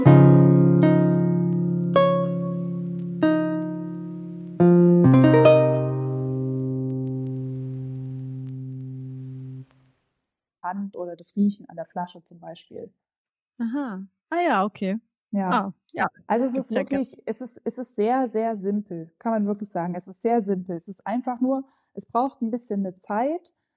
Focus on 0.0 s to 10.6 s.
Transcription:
0, 0, Header, 1, 2, 480
1, 0, Start_track
1, 0, Key_signature, -3, "minor"
1, 0, Tempo, 1107011
1, 21, Time_signature, 4, 2, 24, 8
1, 502, Tempo, 1185771
1, 982, Tempo, 1287554
1, 1462, Tempo, 1408451
1, 3847, End_track
2, 0, Start_track
2, 0, Title_t, "Hollow-body jazz guitar"
2, 0, Program_c, 0, 26
2, 0, Note_on_c, 0, 71, 86
2, 24, Note_on_c, 0, 49, 71
2, 28, Note_on_c, 0, 53, 44
2, 30, Note_on_c, 0, 63, 48
2, 352, Note_off_c, 0, 63, 0
2, 359, Note_on_c, 0, 63, 44
2, 826, Note_on_c, 0, 73, 66
2, 1306, Note_off_c, 0, 71, 0
2, 1307, Note_off_c, 0, 63, 0
2, 1311, Note_on_c, 0, 63, 41
2, 1787, Note_off_c, 0, 49, 0
2, 1788, Note_off_c, 0, 53, 0
2, 1792, Note_on_c, 0, 53, 48
2, 1923, Note_off_c, 0, 63, 0
2, 1939, Note_off_c, 0, 73, 0
2, 1942, Note_off_c, 0, 53, 0
2, 1943, Note_on_c, 0, 48, 54
2, 1975, Note_on_c, 0, 60, 55
2, 2010, Note_on_c, 0, 63, 49
2, 2043, Note_on_c, 0, 70, 50
2, 2082, Note_on_c, 0, 75, 75
2, 3496, Note_off_c, 0, 48, 0
2, 3528, Note_off_c, 0, 60, 0
2, 3562, Note_off_c, 0, 63, 0
2, 3596, Note_off_c, 0, 70, 0
2, 3621, Note_off_c, 0, 75, 0
2, 3847, End_track
0, 0, End_of_file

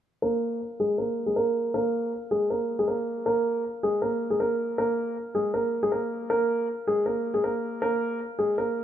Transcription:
0, 0, Header, 1, 2, 480
1, 0, Start_track
1, 0, Tempo, 379747
1, 282, Time_signature, 4, 2, 24, 8
1, 11166, End_track
2, 0, Start_track
2, 0, Title_t, "Grand piano"
2, 0, Program_c, 0, 0
2, 281, Note_on_c, 0, 70, 97
2, 291, Note_on_c, 0, 58, 77
2, 733, Note_off_c, 0, 70, 0
2, 738, Note_off_c, 0, 58, 0
2, 1009, Note_on_c, 0, 68, 76
2, 1019, Note_on_c, 0, 56, 68
2, 1199, Note_off_c, 0, 68, 0
2, 1205, Note_off_c, 0, 56, 0
2, 1241, Note_on_c, 0, 70, 76
2, 1251, Note_on_c, 0, 58, 65
2, 1580, Note_off_c, 0, 70, 0
2, 1585, Note_off_c, 0, 58, 0
2, 1597, Note_on_c, 0, 68, 68
2, 1607, Note_on_c, 0, 56, 53
2, 1695, Note_off_c, 0, 68, 0
2, 1701, Note_off_c, 0, 56, 0
2, 1721, Note_on_c, 0, 70, 89
2, 1732, Note_on_c, 0, 58, 61
2, 2173, Note_off_c, 0, 70, 0
2, 2178, Note_off_c, 0, 58, 0
2, 2201, Note_on_c, 0, 70, 98
2, 2211, Note_on_c, 0, 58, 77
2, 2653, Note_off_c, 0, 70, 0
2, 2658, Note_off_c, 0, 58, 0
2, 2920, Note_on_c, 0, 68, 80
2, 2930, Note_on_c, 0, 56, 60
2, 3114, Note_off_c, 0, 68, 0
2, 3120, Note_off_c, 0, 56, 0
2, 3164, Note_on_c, 0, 70, 78
2, 3175, Note_on_c, 0, 58, 60
2, 3502, Note_off_c, 0, 70, 0
2, 3507, Note_off_c, 0, 58, 0
2, 3526, Note_on_c, 0, 68, 78
2, 3536, Note_on_c, 0, 56, 62
2, 3620, Note_off_c, 0, 68, 0
2, 3627, Note_off_c, 0, 56, 0
2, 3636, Note_on_c, 0, 70, 88
2, 3646, Note_on_c, 0, 58, 73
2, 4090, Note_off_c, 0, 70, 0
2, 4095, Note_off_c, 0, 58, 0
2, 4120, Note_on_c, 0, 70, 95
2, 4130, Note_on_c, 0, 58, 79
2, 4572, Note_off_c, 0, 70, 0
2, 4577, Note_off_c, 0, 58, 0
2, 4844, Note_on_c, 0, 68, 84
2, 4854, Note_on_c, 0, 56, 60
2, 5036, Note_off_c, 0, 68, 0
2, 5042, Note_off_c, 0, 56, 0
2, 5080, Note_on_c, 0, 70, 83
2, 5090, Note_on_c, 0, 58, 62
2, 5419, Note_off_c, 0, 70, 0
2, 5425, Note_off_c, 0, 58, 0
2, 5439, Note_on_c, 0, 68, 67
2, 5449, Note_on_c, 0, 56, 51
2, 5536, Note_off_c, 0, 68, 0
2, 5542, Note_off_c, 0, 56, 0
2, 5561, Note_on_c, 0, 70, 88
2, 5571, Note_on_c, 0, 58, 63
2, 6013, Note_off_c, 0, 70, 0
2, 6018, Note_off_c, 0, 58, 0
2, 6044, Note_on_c, 0, 70, 95
2, 6055, Note_on_c, 0, 58, 76
2, 6494, Note_off_c, 0, 70, 0
2, 6500, Note_off_c, 0, 58, 0
2, 6759, Note_on_c, 0, 68, 73
2, 6769, Note_on_c, 0, 56, 60
2, 6953, Note_off_c, 0, 68, 0
2, 6959, Note_off_c, 0, 56, 0
2, 7000, Note_on_c, 0, 70, 78
2, 7010, Note_on_c, 0, 58, 55
2, 7339, Note_off_c, 0, 70, 0
2, 7345, Note_off_c, 0, 58, 0
2, 7367, Note_on_c, 0, 68, 79
2, 7377, Note_on_c, 0, 56, 64
2, 7461, Note_off_c, 0, 68, 0
2, 7467, Note_off_c, 0, 56, 0
2, 7480, Note_on_c, 0, 70, 88
2, 7491, Note_on_c, 0, 58, 71
2, 7932, Note_off_c, 0, 70, 0
2, 7938, Note_off_c, 0, 58, 0
2, 7961, Note_on_c, 0, 70, 96
2, 7971, Note_on_c, 0, 58, 80
2, 8413, Note_off_c, 0, 70, 0
2, 8418, Note_off_c, 0, 58, 0
2, 8689, Note_on_c, 0, 68, 80
2, 8699, Note_on_c, 0, 56, 68
2, 8879, Note_off_c, 0, 68, 0
2, 8885, Note_off_c, 0, 56, 0
2, 8921, Note_on_c, 0, 70, 76
2, 8931, Note_on_c, 0, 58, 63
2, 9260, Note_off_c, 0, 70, 0
2, 9265, Note_off_c, 0, 58, 0
2, 9277, Note_on_c, 0, 68, 67
2, 9287, Note_on_c, 0, 56, 50
2, 9375, Note_off_c, 0, 68, 0
2, 9381, Note_off_c, 0, 56, 0
2, 9402, Note_on_c, 0, 70, 88
2, 9413, Note_on_c, 0, 58, 64
2, 9853, Note_off_c, 0, 70, 0
2, 9859, Note_off_c, 0, 58, 0
2, 9882, Note_on_c, 0, 70, 101
2, 9892, Note_on_c, 0, 58, 77
2, 10333, Note_off_c, 0, 70, 0
2, 10339, Note_off_c, 0, 58, 0
2, 10600, Note_on_c, 0, 68, 79
2, 10610, Note_on_c, 0, 56, 60
2, 10793, Note_off_c, 0, 68, 0
2, 10799, Note_off_c, 0, 56, 0
2, 10845, Note_on_c, 0, 70, 83
2, 10855, Note_on_c, 0, 58, 59
2, 11166, Note_off_c, 0, 58, 0
2, 11166, Note_off_c, 0, 70, 0
2, 11166, End_track
0, 0, End_of_file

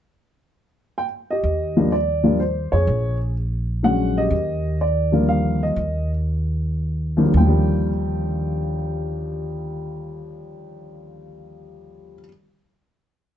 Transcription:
0, 0, Header, 1, 3, 480
1, 0, Start_track
1, 0, Key_signature, -3, "major"
1, 0, Tempo, 478088
1, 11, Time_signature, 3, 2, 24, 8
1, 4811, Tempo, 497100
1, 6251, Tempo, 538117
1, 7211, Tempo, 560224
1, 12360, End_track
2, 0, Start_track
2, 0, Title_t, "Upright piano"
2, 0, Program_c, 0, 0
2, 981, Note_on_c, 0, 79, 81
2, 1053, Note_off_c, 0, 79, 0
2, 1310, Note_on_c, 0, 75, 80
2, 1330, Note_on_c, 0, 67, 57
2, 1773, Note_on_c, 0, 53, 56
2, 1776, Note_on_c, 0, 55, 53
2, 1783, Note_on_c, 0, 58, 50
2, 1791, Note_on_c, 0, 62, 66
2, 1907, Note_off_c, 0, 67, 0
2, 1914, Note_off_c, 0, 53, 0
2, 1915, Note_off_c, 0, 55, 0
2, 1919, Note_off_c, 0, 58, 0
2, 1923, Note_off_c, 0, 62, 0
2, 1930, Note_on_c, 0, 74, 70
2, 1957, Note_off_c, 0, 75, 0
2, 2244, Note_on_c, 0, 53, 50
2, 2252, Note_on_c, 0, 58, 48
2, 2253, Note_on_c, 0, 55, 50
2, 2263, Note_on_c, 0, 62, 57
2, 2389, Note_off_c, 0, 53, 0
2, 2393, Note_off_c, 0, 58, 0
2, 2394, Note_off_c, 0, 55, 0
2, 2399, Note_off_c, 0, 62, 0
2, 2407, Note_on_c, 0, 72, 66
2, 2425, Note_off_c, 0, 74, 0
2, 2731, Note_on_c, 0, 73, 75
2, 2744, Note_off_c, 0, 72, 0
2, 2753, Note_on_c, 0, 68, 46
2, 3179, Note_off_c, 0, 73, 0
2, 3339, Note_off_c, 0, 68, 0
2, 3845, Note_on_c, 0, 50, 54
2, 3851, Note_on_c, 0, 54, 45
2, 3856, Note_on_c, 0, 56, 45
2, 3858, Note_on_c, 0, 78, 88
2, 3859, Note_on_c, 0, 61, 57
2, 4189, Note_off_c, 0, 78, 0
2, 4193, Note_on_c, 0, 75, 83
2, 4207, Note_on_c, 0, 67, 58
2, 4327, Note_off_c, 0, 50, 0
2, 4331, Note_off_c, 0, 54, 0
2, 4333, Note_off_c, 0, 56, 0
2, 4334, Note_off_c, 0, 61, 0
2, 4788, Note_off_c, 0, 67, 0
2, 4830, Note_on_c, 0, 74, 69
2, 4838, Note_off_c, 0, 75, 0
2, 5129, Note_on_c, 0, 50, 54
2, 5137, Note_on_c, 0, 53, 47
2, 5142, Note_on_c, 0, 55, 51
2, 5142, Note_on_c, 0, 58, 61
2, 5258, Note_off_c, 0, 74, 0
2, 5288, Note_on_c, 0, 77, 76
2, 5617, Note_off_c, 0, 77, 0
2, 5620, Note_on_c, 0, 75, 71
2, 5729, Note_off_c, 0, 50, 0
2, 5733, Note_off_c, 0, 53, 0
2, 5735, Note_off_c, 0, 55, 0
2, 5736, Note_off_c, 0, 58, 0
2, 6066, Note_off_c, 0, 75, 0
2, 7041, Note_on_c, 0, 39, 59
2, 7047, Note_on_c, 0, 50, 53
2, 7049, Note_on_c, 0, 53, 53
2, 7051, Note_on_c, 0, 55, 52
2, 7055, Note_on_c, 0, 58, 60
2, 7086, Note_off_c, 0, 39, 0
2, 7099, Note_on_c, 0, 39, 58
2, 7161, Note_off_c, 0, 50, 0
2, 7174, Note_on_c, 0, 50, 54
2, 7221, Note_on_c, 0, 79, 70
2, 7236, Note_off_c, 0, 53, 0
2, 7249, Note_on_c, 0, 53, 57
2, 7305, Note_off_c, 0, 55, 0
2, 7318, Note_on_c, 0, 55, 66
2, 7663, Note_off_c, 0, 58, 0
2, 11312, Note_off_c, 0, 39, 0
2, 11347, Note_off_c, 0, 79, 0
2, 11358, Note_off_c, 0, 50, 0
2, 11395, Note_off_c, 0, 53, 0
2, 11429, Note_off_c, 0, 55, 0
2, 12360, End_track
3, 0, Start_track
3, 0, Title_t, "Upright bass"
3, 0, Program_c, 1, 32
3, 1441, Note_on_c, 1, 39, 74
3, 2691, Note_off_c, 1, 39, 0
3, 2737, Note_on_c, 1, 41, 57
3, 2878, Note_off_c, 1, 41, 0
3, 2884, Note_on_c, 1, 34, 77
3, 4287, Note_off_c, 1, 34, 0
3, 4321, Note_on_c, 1, 39, 75
3, 5717, Note_off_c, 1, 39, 0
3, 5749, Note_on_c, 1, 39, 74
3, 7171, Note_off_c, 1, 39, 0
3, 7192, Note_on_c, 1, 39, 78
3, 11332, Note_off_c, 1, 39, 0
3, 12360, End_track
0, 0, End_of_file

